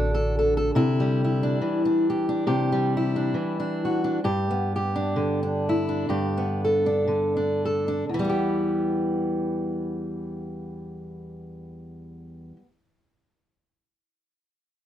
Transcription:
Already playing: upright bass A1, steel-string acoustic guitar D3 D4 F#4 A4
0.14 steel-string acoustic guitar A4
0.39 steel-string acoustic guitar A4
0.57 steel-string acoustic guitar A4
0.75 steel-string acoustic guitar C3 E4
1.00 steel-string acoustic guitar G3
1.24 steel-string acoustic guitar E4
1.43 steel-string acoustic guitar D4
1.61 steel-string acoustic guitar E3
1.85 steel-string acoustic guitar D4
2.10 steel-string acoustic guitar G4
2.29 steel-string acoustic guitar D4
2.47 steel-string acoustic guitar C3 G4
2.72 steel-string acoustic guitar G3
2.97 steel-string acoustic guitar E4
3.16 steel-string acoustic guitar D4
3.34 steel-string acoustic guitar E3
3.60 steel-string acoustic guitar D4
3.85 steel-string acoustic guitar F#4
4.04 steel-string acoustic guitar D4
4.24 steel-string acoustic guitar G2 G4
4.51 steel-string acoustic guitar B3
4.76 steel-string acoustic guitar G4
4.96 steel-string acoustic guitar D4
5.16 steel-string acoustic guitar D3
5.43 steel-string acoustic guitar D4
5.69 steel-string acoustic guitar E4
5.89 steel-string acoustic guitar D4
6.09 steel-string acoustic guitar G2 G4
6.38 steel-string acoustic guitar B3
6.65 steel-string acoustic guitar A4
6.86 steel-string acoustic guitar D4
7.07 steel-string acoustic guitar D3
7.37 steel-string acoustic guitar D4
7.65 steel-string acoustic guitar A4
7.88 steel-string acoustic guitar D4
8.09 steel-string acoustic guitar E2
8.14 steel-string acoustic guitar E3
8.19 steel-string acoustic guitar G3
8.25 steel-string acoustic guitar B3
8.29 steel-string acoustic guitar G4

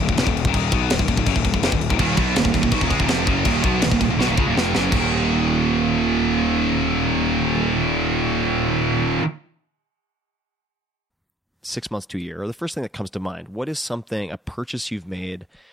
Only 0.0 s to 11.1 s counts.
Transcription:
0.03 distorted electric guitar D#2 A#2
0.09 picked electric bass D#1, distorted electric guitar A#2, kick
0.13 distorted electric guitar D#2
0.17 picked electric bass F1, distorted electric guitar F2, snare, crash
0.22 distorted electric guitar C3
0.26 picked electric bass D#1, distorted electric guitar D#2 A#2, kick
0.37 crash
0.45 picked electric bass D#1, distorted electric guitar D#2 A#2, kick
0.54 picked electric bass D#1, distorted electric guitar D#2 A#2 D#3, kick, crash
0.72 picked electric bass B1, distorted electric guitar B2 F#3 B3, kick, crash
0.90 picked electric bass D#1, distorted electric guitar D#2 A#2, snare, crash
0.99 picked electric bass D#1, distorted electric guitar D#2 A#2, kick
1.08 picked electric bass D#1, distorted electric guitar D#2 A#2, kick, crash
1.17 picked electric bass D#1, distorted electric guitar D#2 A#2, kick
1.26 picked electric bass F#1, distorted electric guitar F#2 C#3, kick, crash
1.35 picked electric bass D#1, distorted electric guitar D#2 A#2, kick
1.44 picked electric bass D#1, distorted electric guitar D#2 A#2, kick, crash
1.54 picked electric bass D#1, distorted electric guitar D#2 A#2, kick
1.62 picked electric bass F1, distorted electric guitar F2 C3, snare, crash
1.71 picked electric bass D#1, distorted electric guitar D#2 A#2, kick
1.81 crash
1.89 picked electric bass D#1, distorted electric guitar D#2 A#2, kick
1.98 picked electric bass D#1, distorted electric guitar D#2 A#2 D#3, kick, crash
2.16 picked electric bass B1, distorted electric guitar B2 F#3 B3, kick, crash
2.35 picked electric bass D#1, distorted electric guitar D#2 A#2, snare, crash
2.44 picked electric bass D#1, distorted electric guitar D#2 A#2, kick
2.53 picked electric bass D#1, distorted electric guitar D#2 A#2, kick, crash
2.62 picked electric bass D#1, distorted electric guitar D#2 A#2, kick
2.71 picked electric bass B1, distorted electric guitar B2 F#3, kick, crash
2.80 picked electric bass D#1, distorted electric guitar D#2 A#2, kick
2.88 picked electric bass C#2, distorted electric guitar C#3 G#3, kick, crash
2.97 picked electric bass D#1, distorted electric guitar D#2 A#2, kick
3.06 distorted electric guitar F2 C3 F3, snare, crash
3.11 picked electric bass F1
3.25 picked electric bass F#1, distorted electric guitar F#2 C#3 F#3, kick, crash
3.44 picked electric bass D#1, distorted electric guitar D#2 A#2 D#3, kick, crash
3.62 picked electric bass B1, distorted electric guitar B2 F#3 B3, kick, crash
3.82 picked electric bass D#1, distorted electric guitar D#2 A#2, snare, crash
3.91 picked electric bass D#1, distorted electric guitar D#2 A#2, kick
4.00 picked electric bass D#1, distorted electric guitar D#2 A#2, kick, crash
4.10 picked electric bass D#1, distorted electric guitar D#2 A#2
4.19 picked electric bass B1, distorted electric guitar B2 F#3, snare
4.28 picked electric bass D#1, distorted electric guitar D#2 A#2
4.37 picked electric bass C#2, distorted electric guitar C#3 G#3, kick
4.48 picked electric bass D#1, distorted electric guitar D#2 A#2
4.57 picked electric bass F1, distorted electric guitar F2 C3 F3, snare
4.75 picked electric bass F#1, distorted electric guitar F#2 C#3 F#3, snare
4.92 picked electric bass D#1, distorted electric guitar D#2 A#2, kick, crash
4.96 distorted electric guitar D#3

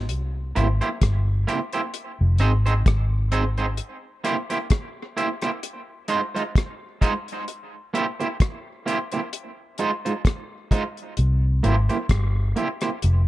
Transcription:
Already playing: fingered electric bass G#1
0.09 fingered electric bass C2, closed hi-hat
0.56 fingered electric bass G#1, clean electric guitar A#3 E4 G4 C5, closed hi-hat
0.81 clean electric guitar A#3 E4 G4 C5, closed hi-hat
1.01 fingered electric bass G1, kick, cross-stick, closed hi-hat
1.47 clean electric guitar A#3 E4 G4 C5, closed hi-hat
1.73 clean electric guitar A#3 E4 G4 C5, closed hi-hat
1.94 closed hi-hat
2.21 fingered electric bass F1
2.38 fingered electric bass G#1, clean electric guitar C4 D#4 G#4 C5, closed hi-hat
2.66 clean electric guitar C4 D#4 G#4 C5, closed hi-hat
2.86 fingered electric bass G#1, kick, cross-stick, closed hi-hat
3.32 clean electric guitar C4 D#4 G#4 C5, closed hi-hat
3.58 clean electric guitar C4 D#4 G#4 C5, closed hi-hat
3.77 closed hi-hat
4.24 clean electric guitar A#3 E4 G4 C5, closed hi-hat
4.50 clean electric guitar A#3 E4 G4 C5, closed hi-hat
4.70 kick, cross-stick, closed hi-hat
5.17 clean electric guitar A#3 E4 G4 C5, closed hi-hat
5.42 clean electric guitar A#3 E4 G4 C5, cross-stick, closed hi-hat
5.63 closed hi-hat
6.08 clean electric guitar G#3 D#4 F4 C5, closed hi-hat
6.35 clean electric guitar G#3 D#4 F4 C5, closed hi-hat
6.55 kick, cross-stick, closed hi-hat
7.01 clean electric guitar G#3 D#4 F4 C5, kick, closed hi-hat
7.28 closed hi-hat
7.48 closed hi-hat
7.94 clean electric guitar A#3 E4 G4 C5, closed hi-hat
8.20 clean electric guitar A#3 E4 G4 C5, closed hi-hat
8.40 kick, cross-stick, closed hi-hat
8.86 clean electric guitar A#3 E4 G4 C5, closed hi-hat
9.12 clean electric guitar A#3 E4 G4 C5, closed hi-hat
9.33 closed hi-hat
9.78 clean electric guitar G#3 D#4 F4 C5, closed hi-hat
10.05 clean electric guitar G#3 D#4 F4 C5, closed hi-hat
10.25 kick, cross-stick, closed hi-hat
10.71 clean electric guitar G#3 D#4 F4 C5, kick, closed hi-hat
10.97 closed hi-hat
11.17 fingered electric bass C2, closed hi-hat
11.63 fingered electric bass G#1, clean electric guitar A#3 E4 G4 C5, closed hi-hat
11.89 clean electric guitar A#3 E4 G4 C5, closed hi-hat
12.09 fingered electric bass G1, kick, cross-stick, closed hi-hat
12.56 clean electric guitar A#3 E4 G4 C5, closed hi-hat
12.81 clean electric guitar A#3 E4 G4 C5, cross-stick, closed hi-hat
13.02 fingered electric bass F1, closed hi-hat

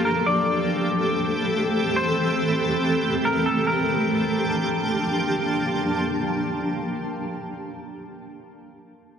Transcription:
Already playing: ambient pad F3 A#3 D4 G4 A4, synth texture A#3 A4 F5 G5
0.05 clean electric guitar A#4
0.26 ambient pad E3 A3 C4 G4 A4, synth texture C4 G5, clean electric guitar D5
1.96 clean electric guitar C5
3.25 clean electric guitar A#4
3.46 clean electric guitar A4
3.67 ambient pad F3 A#3 D4 G4 A5, synth texture A#3 F5 G5 A5, clean electric guitar A#4

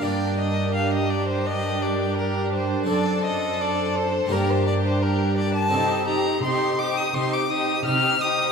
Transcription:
Already playing: viola section D4, violin section A#4
0.00 harpsichord G2 A#3 D4 G4, cello section G2, violin section G4, violin D5
0.39 violin D#5
0.75 violin F5
0.94 violin D#5
1.10 violin D5
1.28 violin C5
1.46 violin D#5
1.82 violin D5
2.17 violin A#4
2.53 violin C5
2.84 harpsichord C4 D4 A4
2.88 harpsichord F#2, cello section F#2, violin section A4 C5, violin D5
3.25 violin D#5
3.61 violin D5
3.96 violin C5
4.26 harpsichord A#3 D4 G4
4.31 harpsichord G2, cello section G2, viola section D4, violin section G4 A#4, violin A#4
4.50 violin C5
4.67 violin D5
4.86 violin C5
5.02 violin A#4
5.37 violin D5
5.55 violin A5
5.68 harpsichord C4 D#4 A4
5.72 harpsichord C3, cello section C3, viola section D#4, violin section G4 C5
6.07 viola section D#4, violin section G4 C5, violin A#5
6.43 cello section C3, harpsichord C3, viola section D#4, violin section G4 C5, violin C6
6.78 viola section D#4, violin section G4 C5, violin D6
6.97 violin D#6
7.14 harpsichord C3, cello section C3, viola section D#4, violin section G4 C5, violin C6
7.33 violin D6
7.49 viola section D#4, violin section G4 C5, violin D#6
7.85 cello section C3, harpsichord C3, viola section D#4, violin section G4 C5, violin F6
8.20 viola section D#4, violin section G4 C5, violin D#6

